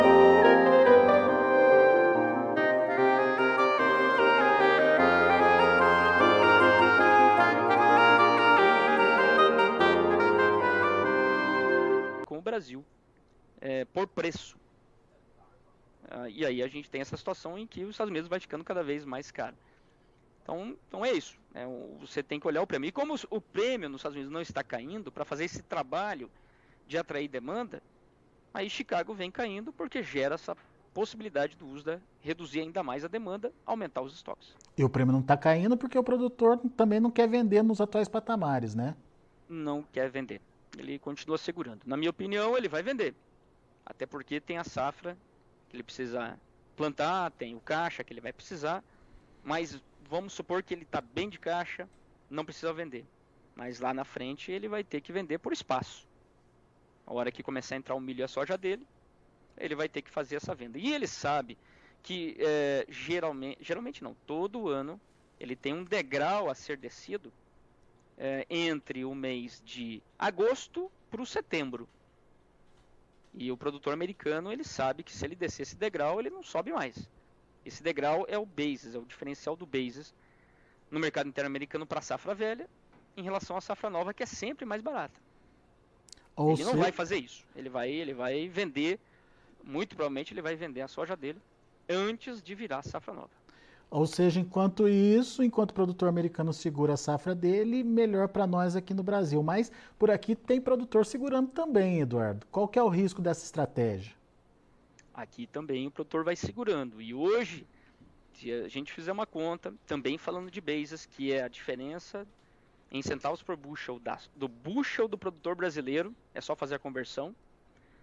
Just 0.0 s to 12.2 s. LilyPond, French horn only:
\new Staff \with { instrumentName = "French horn" } { \time 3/4 \key c \minor \tempo 4 = 148 g'8. aes'16 bes'8 c''8 b'8 d''8 | c''2~ c''8 r8 | c'8 c'8 c'8 c'8 c'8 c'8 | c'8 c'8 c'8 c'8 c'8 c'8 |
c'8 c'8 c'8 c'8 c'8 c'8 | c'8 c'8 c'8 c'8 c'8 c'8 | f'16 d'16 f'16 d'16 f'16 d'16 f'16 d'16 f'16 d'16 f'16 d'16 | g16 bes16 g16 bes16 g16 bes16 g16 bes16 g16 bes16 g16 bes16 |
aes2 g4 | g2~ g8 r8 | }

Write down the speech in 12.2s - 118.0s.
com o Brasil é, por preço. Ah, e aí a gente tem essa situação em que os Estados Unidos vai ficando cada vez mais caro. Então, então é isso. É, você tem que olhar o prêmio. E como o prêmio nos Estados Unidos não está caindo, para fazer esse trabalho de atrair demanda, aí Chicago vem caindo porque gera essa possibilidade do USDA reduzir ainda mais a demanda, aumentar os estoques. E o prêmio não está caindo porque o produtor também não quer vender nos atuais patamares, né? Não quer vender. Ele continua segurando. Na minha opinião, ele vai vender. Até porque tem a safra que ele precisa plantar, tem o caixa que ele vai precisar. Mas vamos supor que ele está bem de caixa, não precisa vender. Mas lá na frente ele vai ter que vender por espaço. A hora que começar a entrar o milho e a soja dele, ele vai ter que fazer essa venda. E ele sabe que é, geralmente, geralmente não, todo ano ele tem um degrau a ser descido é, entre o mês de agosto para o setembro. E o produtor americano ele sabe que se ele descer esse degrau ele não sobe mais. Esse degrau é o basis, é o diferencial do basis no mercado interno americano para a safra velha em relação à safra nova, que é sempre mais barata. Ou ele não vai fazer isso. Ele vai, ele vai vender, muito provavelmente ele vai vender a soja dele antes de virar a safra nova. Ou seja, enquanto isso, enquanto o produtor americano segura a safra dele, melhor para nós aqui no Brasil. Mas por aqui tem produtor segurando também, Eduardo. Qual que é o risco dessa estratégia? Aqui também o produtor vai segurando. E hoje, se a gente fizer uma conta, também falando de bases, que é a diferença em centavos por bushel da, do bushel do produtor brasileiro, é só fazer a conversão,